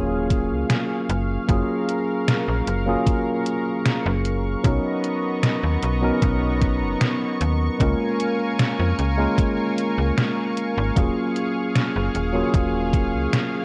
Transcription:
0.00 0.52 D#1 medium
0.00 1.47 F#3 medium
0.00 1.48 A#3 medium
0.00 1.49 C#4 medium
0.00 1.49 F4 medium
0.00 1.46 G#4 medium
0.00 1.50 G#4 medium
0.00 4.61 F5 medium
0.00 13.64 C#6 loud
0.30 kick loud
0.30 closed hi-hat medium
0.51 0.65 C#2 medium
0.70 snare loud
0.70 closed hi-hat medium
1.10 1.38 F#1 loud
1.10 closed hi-hat medium
1.47 1.63 F#1 loud
1.47 2.82 F#3 medium
1.47 2.82 A#3 medium
1.47 2.83 C#4 medium
1.47 2.83 F4 medium
1.47 2.83 G#4 medium
1.47 4.61 A#4 medium
1.47 kick loud
1.47 closed hi-hat medium
1.89 closed hi-hat medium
2.28 snare loud
2.28 closed hi-hat medium
2.48 2.62 A#1 medium
2.67 2.96 F#1 medium
2.67 closed hi-hat medium
2.86 4.59 F#3 medium
2.86 4.60 A#3 medium
2.86 4.60 C#4 medium
2.86 4.60 F4 medium
2.86 4.61 G#4 medium
3.07 kick loud
3.07 closed hi-hat medium
3.46 closed hi-hat medium
3.85 snare loud
3.85 closed hi-hat medium
4.06 4.56 F#1 loud
4.25 closed hi-hat medium
4.63 4.79 B1 medium
4.63 5.98 F#3 medium
4.63 7.77 B3 medium
4.63 5.98 B3 medium
4.63 5.98 C#4 medium
4.63 5.99 D#4 medium
4.63 5.99 A#4 medium
4.63 7.77 D#5 medium
4.63 7.77 A#5 medium
4.63 kick loud
4.63 closed hi-hat medium
5.04 closed hi-hat medium
5.43 snare loud
5.43 closed hi-hat medium
5.63 5.77 D#2 medium
5.83 6.12 B1 medium
5.83 closed hi-hat medium
6.01 7.75 F#3 medium
6.01 7.75 B3 medium
6.01 7.76 C#4 medium
6.01 7.76 D#4 medium
6.01 7.76 A#4 medium
6.22 6.83 B1 medium
6.22 kick loud
6.22 closed hi-hat medium
6.62 kick loud
6.62 closed hi-hat medium
6.82 6.96 F#1 medium
7.01 snare loud
7.01 closed hi-hat medium
7.41 7.69 D#2 loud
7.41 closed hi-hat medium
7.78 7.95 C#2 loud
7.78 9.13 G#3 medium
7.78 9.13 A#3 medium
7.78 9.14 C#4 medium
7.78 9.14 F4 medium
7.78 10.93 A#4 medium
7.78 9.15 A#4 medium
7.78 13.64 F5 medium
7.78 10.93 G#5 medium
7.78 kick loud
7.78 closed hi-hat medium
8.20 closed hi-hat medium
8.59 snare loud
8.59 closed hi-hat medium
8.79 8.93 F2 medium
8.99 9.27 C#2 medium
8.99 closed hi-hat medium
9.17 10.91 G#3 medium
9.17 10.91 A#3 medium
9.17 10.92 C#4 medium
9.17 10.92 F4 medium
9.17 10.92 A#4 medium
9.38 kick loud
9.38 closed hi-hat medium
9.78 closed hi-hat medium
9.98 10.12 C#2 medium
10.17 snare loud
10.17 closed hi-hat medium
10.57 closed hi-hat medium
10.77 10.91 G#1 loud
10.95 11.11 D#1 medium
10.95 12.29 F#3 medium
10.95 12.30 A#3 medium
10.95 12.30 C#4 medium
10.95 12.30 F4 medium
10.95 13.64 G#4 medium
10.95 12.31 G#4 medium
10.95 kick loud
10.95 closed hi-hat medium
11.36 closed hi-hat medium
11.75 snare loud
11.75 closed hi-hat medium
11.96 12.09 F#1 medium
12.15 12.43 D#1 medium
12.15 closed hi-hat medium
12.33 13.64 F#3 medium
12.33 13.64 A#3 medium
12.33 13.64 C#4 medium
12.33 13.64 F4 medium
12.33 13.64 G#4 medium
12.54 13.16 D#1 medium
12.54 kick loud
12.54 closed hi-hat medium
12.94 kick loud
12.94 closed hi-hat medium
13.14 13.28 C#2 medium
13.33 snare loud
13.33 closed hi-hat medium

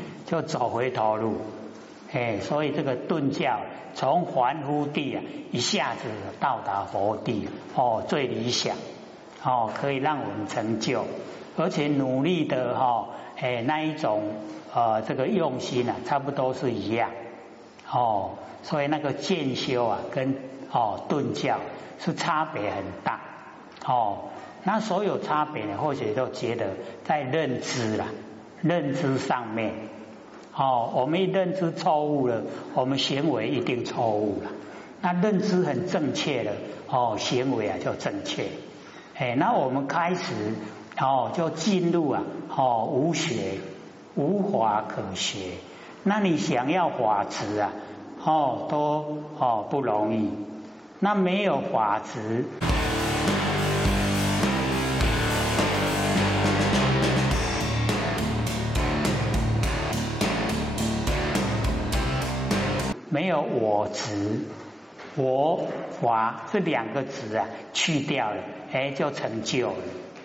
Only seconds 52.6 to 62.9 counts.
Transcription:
52.69 53.23 D1 loud
52.69 53.27 D2 loud
52.69 53.27 A2 loud
52.69 53.28 D3 loud
52.69 kick loud
52.69 open hi-hat medium
52.99 open hi-hat medium
53.26 53.80 G1 loud
53.26 53.85 G2 loud
53.26 53.85 D3 loud
53.26 snare loud
53.26 open hi-hat medium
53.30 53.86 G3 loud
53.43 snare soft
53.58 open hi-hat medium
53.85 54.39 G1 medium
53.85 54.43 G2 medium
53.85 54.43 D3 loud
53.85 54.43 G3 medium
53.85 kick medium
53.85 open hi-hat medium
54.14 open hi-hat medium
54.43 54.97 C2 loud
54.43 55.00 C3 medium
54.43 55.00 G3 medium
54.43 55.01 C4 medium
54.43 snare loud
54.43 open hi-hat medium
54.72 open hi-hat medium
55.01 55.55 D1 medium
55.01 55.58 D2 loud
55.01 55.58 A2 loud
55.01 55.59 D3 loud
55.01 kick loud
55.01 open hi-hat medium
55.30 open hi-hat medium
55.58 56.12 G1 loud
55.58 56.16 G2 loud
55.58 56.16 D3 loud
55.58 56.16 G3 loud
55.58 snare loud
55.58 open hi-hat medium
55.73 snare soft
55.87 open hi-hat medium
56.16 56.70 G1 medium
56.16 56.73 G2 loud
56.16 56.73 D3 loud
56.16 56.74 G3 loud
56.16 snare medium
56.44 snare medium
56.59 snare medium
56.73 57.27 C2 medium
56.73 57.30 C3 medium
56.73 57.31 G3 medium
56.73 57.32 C4 medium
56.73 snare medium
57.02 snare loud
57.17 snare medium
57.31 57.55 D1 medium
57.31 57.58 D2 medium
57.31 57.59 A2 medium
57.31 57.59 D3 medium
57.31 kick loud
57.31 crash loud
57.60 57.84 D1 medium
57.60 57.87 D2 medium
57.60 57.87 A2 medium
57.60 ride medium
57.89 58.13 A1 medium
57.89 58.17 D2 medium
57.89 58.17 A2 medium
57.89 58.18 D3 loud
57.89 snare loud
57.89 ride medium
58.18 58.42 D1 medium
58.18 58.45 D2 medium
58.18 58.45 A2 medium
58.18 ride medium
58.47 58.71 D1 medium
58.47 58.73 D2 medium
58.47 58.74 A2 medium
58.47 ride medium
58.75 59.00 D2 medium
58.75 59.04 D2 medium
58.75 59.04 A2 medium
58.75 59.04 D3 medium
58.75 kick medium
58.75 ride medium
59.05 59.29 C2 medium
59.05 59.31 D2 medium
59.05 59.31 A2 medium
59.05 snare loud
59.05 ride medium
59.34 59.58 D1 medium
59.34 59.60 D2 medium
59.34 59.60 A2 medium
59.34 kick medium
59.34 ride medium
59.63 59.87 D1 medium
59.63 59.90 D2 medium
59.63 59.91 A2 medium
59.63 59.91 D3 medium
59.63 kick loud
59.63 ride medium
59.92 60.15 D1 medium
59.92 60.18 D2 medium
59.92 60.18 A2 medium
59.92 ride medium
60.21 60.45 A1 medium
60.21 60.48 D2 medium
60.21 60.48 A2 medium
60.21 60.49 D3 loud
60.21 snare loud
60.21 ride medium
60.49 60.73 D1 medium
60.49 60.76 D2 medium
60.49 60.76 A2 medium
60.49 ride medium
60.78 61.02 D1 medium
60.78 61.05 D2 medium
60.78 61.05 A2 medium
60.78 ride medium
61.07 61.31 D2 medium
61.07 61.35 D2 medium
61.07 61.35 A2 loud
61.07 61.35 D3 loud
61.07 kick medium
61.07 ride medium
61.35 61.60 C2 medium
61.35 61.63 D2 medium
61.35 61.63 A2 medium
61.35 snare loud
61.35 ride medium
61.64 61.89 D1 medium
61.64 61.92 D2 medium
61.64 61.92 A2 medium
61.64 kick medium
61.64 ride medium
61.92 62.18 C2 medium
61.92 62.21 C3 medium
61.92 62.21 G3 loud
61.92 62.21 C4 medium
61.92 kick loud
61.92 ride medium
62.22 62.46 C2 medium
62.22 62.49 C3 medium
62.22 62.49 G3 medium
62.22 ride medium
62.51 62.75 G1 medium
62.51 62.79 C3 medium
62.51 62.79 G3 medium
62.51 62.79 C4 loud
62.51 snare loud
62.51 ride medium
62.79 62.92 C2 medium
62.79 62.92 C3 medium
62.79 62.92 G3 medium
62.79 ride medium

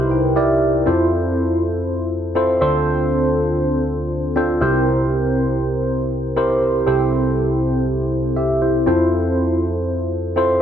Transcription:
0.00 0.83 C2 medium
0.00 0.83 C3 medium
0.00 0.89 D#4 medium
0.00 0.27 E4 medium
0.00 0.27 G4 medium
0.00 0.27 A#4 medium
0.00 0.88 B4 medium
0.00 0.27 C5 loud
0.11 0.35 G5 medium
0.36 0.77 E4 medium
0.36 0.77 G4 medium
0.36 0.77 A#4 medium
0.36 0.77 D5 medium
0.36 0.83 E5 medium
0.86 2.58 F2 medium
0.86 1.67 C4 medium
0.86 1.67 E4 medium
0.86 1.68 F4 medium
0.86 1.68 A4 medium
0.86 1.68 C5 medium
2.35 2.60 C4 medium
2.35 2.61 E4 medium
2.35 2.60 F4 medium
2.35 2.60 A4 medium
2.35 2.61 C5 medium
2.61 4.58 D2 medium
2.61 4.58 D3 medium
2.61 3.42 C4 medium
2.61 3.42 D4 medium
2.61 3.43 F4 medium
2.61 3.43 A4 medium
2.61 3.43 C5 loud
4.36 4.60 C4 medium
4.36 4.61 D4 medium
4.36 4.62 F4 medium
4.36 4.62 A4 medium
4.36 4.61 C5 loud
4.61 6.57 C2 medium
4.61 6.58 C3 medium
4.61 5.42 C4 medium
4.61 5.42 E4 medium
4.61 5.43 G4 medium
4.61 5.43 A#4 medium
4.61 5.43 C5 loud
6.36 6.77 C4 medium
6.36 6.77 E4 medium
6.36 6.77 G4 medium
6.36 6.77 A#4 medium
6.36 6.78 C5 loud
6.87 8.83 C2 medium
6.87 8.83 C3 medium
6.87 7.68 C4 medium
6.87 7.68 E4 medium
6.87 7.68 G4 medium
6.87 7.68 A4 medium
6.87 7.68 C5 medium
8.36 8.61 G4 medium
8.36 8.60 E5 medium
8.62 8.85 E4 medium
8.62 8.86 C5 medium
8.86 10.58 F2 medium
8.86 9.67 C4 medium
8.86 9.68 E4 medium
8.86 9.68 F4 medium
8.86 9.68 A4 medium
8.86 9.68 C5 medium
10.36 10.59 C4 medium
10.36 10.61 E4 medium
10.36 10.60 F4 medium
10.36 10.60 A4 medium
10.36 10.61 C5 loud

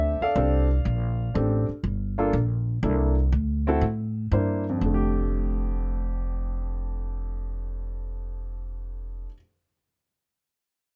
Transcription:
0.00 0.18 D2 medium
0.00 0.27 C4 medium
0.00 0.27 D4 medium
0.00 0.27 G4 medium
0.00 0.21 A4 medium
0.00 0.23 E5 medium
0.21 0.35 A4 medium
0.21 1.32 D5 medium
0.21 1.32 F5 medium
0.21 muted upright bass stroke soft
0.35 0.84 C2 medium
0.35 0.66 C4 medium
0.35 0.67 D4 medium
0.35 0.67 G4 medium
0.35 0.67 A4 medium
0.85 1.34 A#1 medium
1.34 1.67 A1 medium
1.34 1.65 C4 medium
1.34 1.65 D4 medium
1.34 1.66 G4 medium
1.34 1.66 A4 medium
1.68 muted upright bass stroke soft
1.84 2.32 G1 medium
2.18 2.32 A#3 medium
2.18 2.33 D4 medium
2.18 2.33 F4 medium
2.18 2.33 A4 medium
2.33 2.82 A#1 medium
2.83 3.31 C2 medium
2.83 3.14 A#3 medium
2.83 3.14 D4 medium
2.83 3.14 E4 medium
2.83 3.14 A4 medium
3.32 3.81 D2 medium
3.67 3.81 C4 medium
3.67 3.82 E4 medium
3.67 3.82 F#4 medium
3.67 3.82 A4 medium
3.81 4.30 A2 medium
4.31 4.80 G2 medium
4.31 4.63 A#3 medium
4.31 4.63 D4 medium
4.31 4.63 E4 soft
4.31 4.63 C5 medium
4.69 9.24 F2 medium
4.77 9.26 F1 medium
4.77 9.28 D3 medium
4.86 9.32 A3 medium
4.94 9.36 G4 medium

